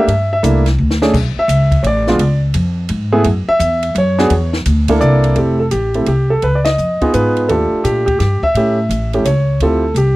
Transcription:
0.00 0.30 E5 loud
0.08 0.42 G2 medium
0.08 ride medium
0.33 0.65 E5 medium
0.43 0.78 C2 medium
0.43 0.64 A3 medium
0.43 0.64 A#3 medium
0.43 0.64 D4 medium
0.43 0.64 E4 medium
0.43 hi-hat pedal medium
0.43 ride medium
0.66 snare soft
0.66 ride soft
0.78 1.13 D2 medium
0.91 snare medium
1.02 1.13 A3 medium
1.02 1.13 C#4 medium
1.02 1.13 D4 medium
1.02 1.13 G#4 medium
1.02 snare medium
1.13 1.35 B1 medium
1.13 kick medium
1.13 crash medium
1.36 1.83 E5 loud
1.36 muted upright bass stroke soft
1.48 1.83 C#2 medium
1.48 hi-hat pedal medium
1.48 ride medium
1.72 kick medium
1.72 ride soft
1.83 2.18 A1 medium
1.83 1.85 C#5 medium
1.83 2.40 D5 medium
1.83 ride medium
2.07 2.19 G#3 medium
2.07 2.19 B3 medium
2.07 2.19 D4 medium
2.07 2.19 F4 medium
2.07 snare soft
2.19 2.54 C#2 medium
2.19 ride medium
2.54 2.89 F2 medium
2.54 hi-hat pedal soft
2.54 ride medium
2.89 3.24 G#2 loud
2.89 ride medium
3.12 3.24 A3 medium
3.12 3.24 B3 medium
3.12 3.24 E4 medium
3.12 3.24 G#4 medium
3.24 3.47 F#2 medium
3.24 ride medium
3.49 3.93 E5 loud
3.49 muted upright bass stroke soft
3.59 3.94 E2 medium
3.59 hi-hat pedal medium
3.59 ride medium
3.83 ride medium
3.95 4.30 F#2 medium
3.95 4.51 C#5 medium
3.95 ride medium
4.18 4.30 B3 medium
4.18 4.30 D4 medium
4.18 4.30 F#4 medium
4.18 4.31 G#4 medium
4.18 snare soft
4.30 4.65 E2 medium
4.30 ride medium
4.53 snare medium
4.66 5.00 D2 medium
4.66 hi-hat pedal medium
4.66 ride medium
4.88 5.35 A#3 medium
4.88 5.35 D4 medium
4.88 5.35 E4 medium
4.88 5.34 A4 medium
4.88 kick medium
4.88 ride medium
5.01 5.35 C2 medium
5.01 5.38 D5 medium
5.01 hi-hat pedal medium
5.24 ride soft
5.36 5.71 F1 medium
5.36 5.58 A3 medium
5.36 5.58 C4 medium
5.36 5.58 E4 soft
5.36 5.58 G4 medium
5.36 5.58 A4 medium
5.36 ride soft
5.60 5.65 A4 medium
5.71 6.06 A1 medium
5.71 6.05 G4 medium
5.71 hi-hat pedal soft
5.71 ride medium
5.94 6.07 A3 medium
5.94 6.07 C4 soft
5.94 6.07 E4 soft
5.94 6.07 A4 medium
5.94 ride soft
6.06 6.42 C2 medium
6.06 6.31 G4 medium
6.06 ride medium
6.30 6.43 A4 medium
6.42 6.77 C#2 medium
6.42 6.58 B4 medium
6.42 ride soft
6.55 6.65 D5 medium
6.65 7.10 D#5 medium
6.65 snare medium
6.65 ride medium
6.78 7.00 F2 medium
6.78 hi-hat pedal medium
7.01 7.47 B3 medium
7.01 7.47 D#4 medium
7.01 7.47 F4 medium
7.01 7.47 G#4 medium
7.01 muted upright bass stroke soft
7.01 kick medium
7.01 ride soft
7.14 7.48 G#2 medium
7.14 7.50 B4 medium
7.14 hi-hat pedal medium
7.14 ride medium
7.37 ride soft
7.49 7.71 D#2 medium
7.49 8.03 A3 medium
7.49 8.04 D4 soft
7.49 8.04 F4 soft
7.49 7.83 G4 medium
7.49 7.85 A4 medium
7.49 ride soft
7.73 muted upright bass stroke soft
7.84 8.19 A#2 medium
7.84 8.05 G4 medium
7.84 hi-hat pedal medium
7.84 ride medium
8.06 8.17 G4 medium
8.06 kick medium
8.06 ride soft
8.19 8.41 G2 medium
8.19 8.41 G4 medium
8.19 snare soft
8.19 ride medium
8.42 9.10 E5 loud
8.42 muted upright bass stroke soft
8.42 kick soft
8.54 8.89 A2 medium
8.54 8.77 A3 medium
8.54 8.77 C#4 soft
8.54 8.77 E4 soft
8.54 8.77 G4 medium
8.54 ride medium
8.89 9.24 A1 medium
8.89 hi-hat pedal medium
8.89 ride medium
9.13 9.25 A3 medium
9.13 9.25 C#4 medium
9.13 9.25 E4 medium
9.13 9.25 G4 medium
9.13 ride soft
9.24 9.60 C#2 medium
9.24 9.62 C#5 medium
9.24 hi-hat pedal medium
9.24 ride medium
9.60 9.94 D2 medium
9.60 9.82 C4 medium
9.60 9.82 E4 medium
9.60 9.83 F4 soft
9.60 9.83 G4 medium
9.60 9.95 A4 medium
9.60 ride medium
9.94 10.16 C2 medium
9.94 10.16 G4 medium
9.94 hi-hat pedal medium
9.94 ride medium

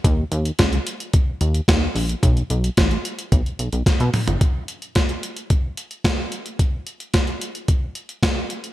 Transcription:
0.04 0.24 D#2 loud
0.04 kick loud
0.04 closed hi-hat medium
0.32 0.51 D#2 loud
0.32 closed hi-hat medium
0.45 closed hi-hat medium
0.59 0.79 C#2 loud
0.59 kick loud
0.59 snare loud
0.59 closed hi-hat medium
0.73 closed hi-hat soft
0.87 closed hi-hat medium
1.00 closed hi-hat medium
1.13 kick loud
1.13 closed hi-hat medium
1.41 1.61 D#2 medium
1.41 closed hi-hat medium
1.54 closed hi-hat medium
1.68 1.88 D#2 medium
1.68 kick loud
1.68 snare loud
1.68 closed hi-hat medium
1.95 2.15 A#1 medium
1.95 open hi-hat medium
2.09 closed hi-hat medium
2.23 2.43 B1 loud
2.23 kick loud
2.23 closed hi-hat loud
2.37 closed hi-hat soft
2.50 2.70 B1 loud
2.50 closed hi-hat medium
2.64 closed hi-hat medium
2.77 2.97 A1 loud
2.77 kick loud
2.77 snare loud
2.77 closed hi-hat loud
2.91 closed hi-hat soft
3.05 closed hi-hat medium
3.19 closed hi-hat medium
3.32 3.42 B1 medium
3.32 kick loud
3.32 closed hi-hat medium
3.46 closed hi-hat soft
3.59 3.69 B1 medium
3.59 closed hi-hat medium
3.73 3.83 B1 medium
3.73 closed hi-hat soft
3.86 kick loud
3.86 snare medium
3.86 closed hi-hat medium
4.00 4.10 B2 loud
4.00 closed hi-hat soft
4.14 mid tom medium
4.14 open hi-hat medium
4.27 4.37 G1 medium
4.27 closed hi-hat medium
4.27 floor tom medium
4.41 kick loud
4.41 closed hi-hat medium
4.68 closed hi-hat medium
4.82 closed hi-hat soft
4.95 kick medium
4.95 snare loud
4.95 closed hi-hat medium
5.09 closed hi-hat soft
5.23 closed hi-hat medium
5.37 closed hi-hat medium
5.50 kick loud
5.50 closed hi-hat medium
5.77 closed hi-hat medium
5.91 closed hi-hat soft
6.04 kick loud
6.04 snare loud
6.04 closed hi-hat medium
6.32 closed hi-hat medium
6.46 closed hi-hat medium
6.59 kick loud
6.59 closed hi-hat medium
6.87 closed hi-hat medium
7.00 closed hi-hat soft
7.14 kick loud
7.14 snare loud
7.14 closed hi-hat medium
7.27 closed hi-hat soft
7.41 closed hi-hat medium
7.55 closed hi-hat medium
7.68 kick loud
7.68 closed hi-hat medium
7.95 closed hi-hat medium
8.09 closed hi-hat soft
8.23 kick loud
8.23 snare loud
8.23 closed hi-hat medium
8.50 closed hi-hat medium
8.64 closed hi-hat medium

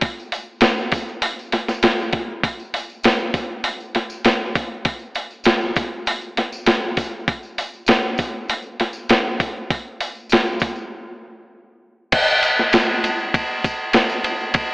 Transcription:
0.01 kick loud
0.01 open hi-hat medium
0.01 tambourine soft
0.20 tambourine soft
0.32 open hi-hat medium
0.32 tambourine medium
0.61 snare loud
0.61 open hi-hat medium
0.61 tambourine medium
0.79 tambourine soft
0.92 kick medium
0.92 open hi-hat medium
0.92 tambourine medium
1.09 tambourine soft
1.22 open hi-hat medium
1.22 tambourine soft
1.39 tambourine soft
1.52 snare soft
1.52 open hi-hat medium
1.52 tambourine soft
1.68 snare soft
1.68 tambourine medium
1.83 snare loud
1.83 open hi-hat medium
1.83 tambourine medium
2.00 tambourine soft
2.13 kick medium
2.13 open hi-hat medium
2.44 kick loud
2.44 open hi-hat medium
2.59 tambourine soft
2.74 open hi-hat medium
2.74 tambourine medium
2.90 tambourine soft
3.03 snare loud
3.03 open hi-hat medium
3.03 tambourine loud
3.20 tambourine soft
3.34 kick medium
3.34 open hi-hat soft
3.34 tambourine medium
3.64 open hi-hat medium
3.64 tambourine soft
3.80 tambourine soft
3.95 snare soft
3.95 open hi-hat medium
4.10 tambourine medium
4.25 snare loud
4.25 open hi-hat medium
4.25 tambourine medium
4.55 kick medium
4.55 open hi-hat medium
4.55 tambourine medium
4.85 kick loud
4.85 open hi-hat medium
4.99 tambourine soft
5.15 open hi-hat medium
5.15 tambourine medium
5.30 tambourine soft
5.44 snare loud
5.44 open hi-hat medium
5.44 tambourine medium
5.61 tambourine soft
5.76 kick medium
5.76 open hi-hat medium
5.76 tambourine medium
6.06 open hi-hat medium
6.06 tambourine soft
6.21 tambourine soft
6.37 snare soft
6.37 open hi-hat medium
6.52 tambourine medium
6.66 snare loud
6.66 open hi-hat medium
6.66 tambourine loud
6.97 kick medium
6.97 open hi-hat medium
6.97 tambourine medium
7.28 kick loud
7.28 open hi-hat medium
7.43 tambourine soft
7.58 open hi-hat medium
7.58 tambourine medium
7.73 tambourine soft
7.86 snare loud
7.86 open hi-hat medium
7.86 tambourine loud
8.02 tambourine soft
8.18 kick medium
8.18 open hi-hat medium
8.18 tambourine medium
8.48 open hi-hat medium
8.48 tambourine soft
8.62 tambourine soft
8.80 snare soft
8.80 open hi-hat soft
8.93 tambourine medium
9.09 snare loud
9.09 open hi-hat medium
9.09 tambourine medium
9.40 kick medium
9.40 open hi-hat medium
9.40 tambourine medium
9.71 kick loud
9.71 open hi-hat medium
9.71 tambourine soft
10.01 open hi-hat medium
10.01 tambourine medium
10.15 tambourine soft
10.29 snare loud
10.29 open hi-hat medium
10.29 tambourine medium
10.46 tambourine soft
10.60 kick medium
10.60 open hi-hat medium
10.60 tambourine medium
10.75 tambourine soft
12.12 kick loud
12.12 crash loud
12.12 ride loud
12.43 ride medium
12.43 tambourine medium
12.58 snare soft
12.58 tambourine soft
12.73 snare loud
12.73 ride loud
12.73 tambourine loud
13.04 ride medium
13.04 tambourine medium
13.20 tambourine soft
13.34 kick loud
13.34 ride loud
13.34 tambourine soft
13.64 kick medium
13.64 ride medium
13.64 tambourine medium
13.93 snare loud
13.93 ride medium
13.93 tambourine loud
14.09 tambourine medium
14.24 ride medium
14.24 tambourine soft
14.41 tambourine soft
14.54 kick loud
14.54 ride loud

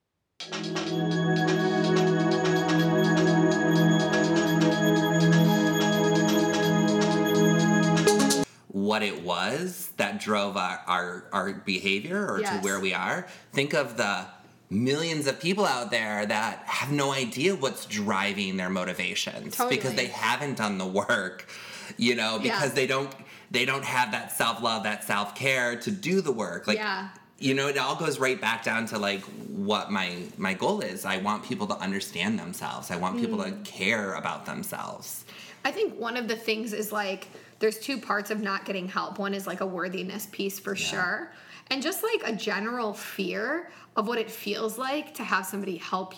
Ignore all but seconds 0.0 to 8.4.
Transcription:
0.39 8.03 E3 medium
0.39 8.44 G#3 medium
0.39 8.03 D#4 medium
0.39 4.19 F#4 medium
0.39 8.44 G#6 medium
0.39 closed hi-hat medium
0.52 snare soft
0.63 closed hi-hat medium
0.75 snare soft
0.86 closed hi-hat medium
1.11 closed hi-hat medium
1.36 closed hi-hat medium
1.47 snare soft
1.59 open hi-hat medium
1.84 closed hi-hat medium
1.95 snare soft
2.07 closed hi-hat medium
2.19 closed hi-hat soft
2.31 closed hi-hat medium
2.44 snare soft
2.56 closed hi-hat medium
2.68 snare soft
2.79 closed hi-hat medium
3.04 closed hi-hat medium
3.16 snare soft
3.27 closed hi-hat medium
3.51 closed hi-hat medium
3.75 closed hi-hat medium
3.99 closed hi-hat medium
4.12 snare soft
4.23 8.44 G#4 medium
4.23 closed hi-hat medium
4.35 snare soft
4.47 closed hi-hat medium
4.60 snare soft
4.71 closed hi-hat medium
4.96 closed hi-hat medium
5.20 closed hi-hat medium
5.31 snare soft
5.44 open hi-hat medium
5.67 closed hi-hat medium
5.80 snare soft
5.92 closed hi-hat medium
6.04 closed hi-hat soft
6.15 closed hi-hat medium
6.27 snare soft
6.39 closed hi-hat medium
6.52 snare medium
6.62 closed hi-hat medium
6.88 closed hi-hat medium
7.00 snare soft
7.11 closed hi-hat medium
7.34 closed hi-hat medium
7.59 closed hi-hat medium
7.82 closed hi-hat medium
7.96 snare medium
8.06 8.44 E3 medium
8.06 8.44 C#4 medium
8.06 8.16 G#4 medium
8.06 closed hi-hat medium
8.06 maracas soft
8.19 8.28 C#4 medium
8.19 snare soft
8.19 maracas soft
8.31 8.40 C#4 medium
8.31 closed hi-hat medium
8.31 maracas medium

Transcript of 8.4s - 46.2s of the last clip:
what it was that drove our our, our behavior or to where we are. Think of the millions of people out there that have no idea what's driving their motivations Totally. because they haven't done the work, you know, because Yeah. they don't they don't have that self-love, that self-care to do the work. Like Yeah. you know it all goes right back down to like what my my goal is i want people to understand themselves i want people Mm. to care about themselves I think one of the things is like there's two parts of not getting help. One is like a worthiness piece for sure. And just like a general fear of what it feels like to have somebody help